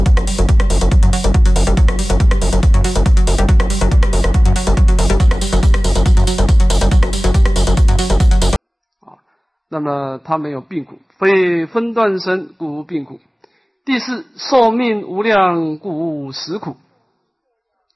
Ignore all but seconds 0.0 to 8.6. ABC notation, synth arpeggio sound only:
X:1
M:4/4
L:1/16
Q:1/4=140
K:Glyd
V:1 name="Synth arpeggio sound" clef=bass
F, F, G, F, G, G, F, F, F, F, F, G, F, F, F, G, | F, F, G, F, G, G, F, F, F, F, F, G, F, F, F, G, | F, F, G, F, G, G, F, F, F, F, F, G, F, F, F, G, | F, F, G, F, G, G, F, F, F, F, F, G, F, F, F, G, |
F, F, G, F, G, G, F, F, F, F, F, G, F, F, F, G, |]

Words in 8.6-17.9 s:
啊。那么他没有病苦，非分段生，故无病苦。第四，寿命无量，故无死苦。